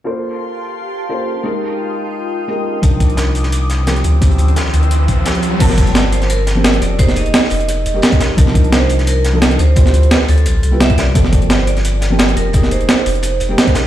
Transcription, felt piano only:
X:1
M:4/4
L:1/16
Q:"Swing 16ths" 1/4=173
K:Gm
V:1 name="Felt piano"
[B,FAc]12 [B,FAc]4 | [_A,EGB]12 [A,EGB]4 | [F,DEB]12 [F,C=EG]4 | [F,C=EG]12 [F,CEG]4 |
[F,B,Ca]8- [F,B,Ca]3 [F,B,CG]4- [F,B,CG] | [B,EG_A]8- [B,EGA]3 [G,B,EG]4- [G,B,EG] | [F,DEB]8- [F,DEB]3 [F,DEA]3 z2 | [G,=EFc]8- [G,EFc]3 [G,EF=B]4- [G,EFB] |
[F,B,CA]8- [F,B,CA]3 [F,B,CG]4- [F,B,CG] | [B,EG_A]8- [B,EGA]3 [G,B,EG]4- [G,B,EG] |]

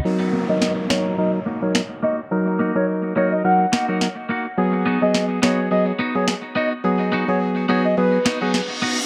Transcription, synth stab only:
X:1
M:4/4
L:1/16
Q:"Swing 16ths" 1/4=106
K:Ebm
V:1 name="Synth stab"
[G,EB]3 [G,EB]3 [G,EB]2 [G,EB] z2 [G,EB] z4 | [G,EB]3 [G,EB]3 [G,EB]2 [G,EB] z2 [G,EB] z4 | [G,CA]3 [G,CA]3 [G,CA]2 [G,CA] z2 [G,CA] z4 | [G,CA]3 [G,CA]3 [G,CA]2 [G,CA] z2 [G,CA] z4 |]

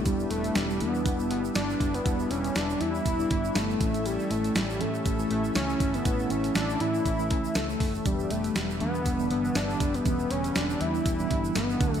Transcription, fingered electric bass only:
X:1
M:4/4
L:1/8
Q:"Swing 16ths" 1/4=120
K:Edor
V:1 name="Fingered electric bass" clef=bass
E,,, E,,, E,,, E,, E,,, G,,, G,,, F,,, | E,,, E,,, E,,, E,, E,,, G,,, G,,, A,,,- | A,,, A,,, A,,, A,, A,,, A,,, C,, G,,, | A,,, A,,, A,,, A,, A,,, C,, C,, F,,, |
E,,, E,,, E,,, E,, E,,, G,,, G,,, F,,, | E,,, E,,, E,,, E,, E,,, G,,, G,,, D,, |]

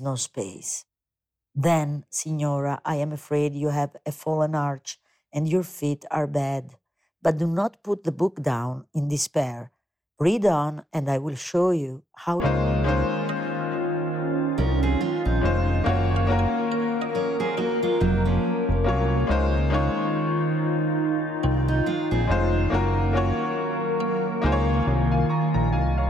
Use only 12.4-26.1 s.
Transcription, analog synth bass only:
X:1
M:4/4
L:1/16
Q:"Swing 16ths" 1/4=70
K:Db
V:1 name="Analog synth bass" clef=bass
D,,3 z6 z C,,2 z B,,, F,,,2 | G,,,3 z6 z F,,,2 z F,,, C,,2 | D,,3 z6 z C,,2 z B,,, F,,,2 | G,,,3 z4 z D,,2 C,,2 z B,,, C,,2 |]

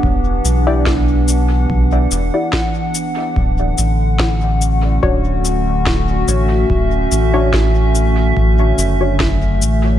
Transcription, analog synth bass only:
X:1
M:4/4
L:1/8
Q:"Swing 16ths" 1/4=72
K:D
V:1 name="Analog synth bass" clef=bass
E,,, B,,,3 B,,, E,,, z2 | D,,, A,,,3 D,,,3 A,,, | D,,, A,,,3 A,,, F,,,2 A,,, |]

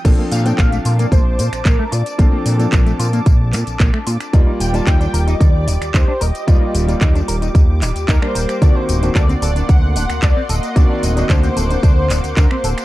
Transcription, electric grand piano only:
X:1
M:4/4
L:1/16
Q:1/4=112
K:Bb
V:1 name="Electric grand piano"
[F,CDA]3 [F,CDA]12- [F,CDA] | [F,CDA]3 [F,CDA]12- [F,CDA] | [G,B,Fd]3 [G,B,Fd]12- [G,B,Fd] | [G,B,Fd]3 [G,B,Fd]8- [G,B,Fd]2 [G,B,Bd]3 |
[E,B,C^F]3 [E,B,CF]12- [E,B,CF] | [E,B,C^F]3 [E,B,CF]12- [E,B,CF] |]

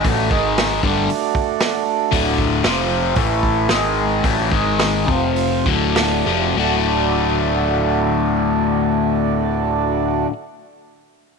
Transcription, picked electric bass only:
X:1
M:4/4
L:1/8
Q:1/4=105
K:Dmix
V:1 name="Picked electric bass" clef=bass
A,,, ^G,,,2 =G,,, z4 | D,,,2 =F,,,2 A,,,2 ^G,,,2 | A,,, ^G,,,2 =F,,,2 D,,,2 F,,, | D,,,8- |
D,,,8 |]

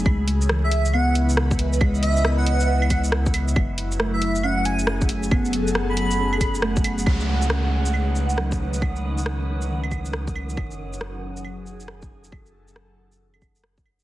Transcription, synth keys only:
X:1
M:4/4
L:1/8
Q:"Swing 16ths" 1/4=137
K:C#m
V:1 name="Synth keys"
[G,A,D]2 E,2 B,4 | G,2 B,6 | z2 A,2 C4 | B,4 C2 A,2- |
A, z C4 F,2- | F,4 D,4- | D, z6 z | z8 |]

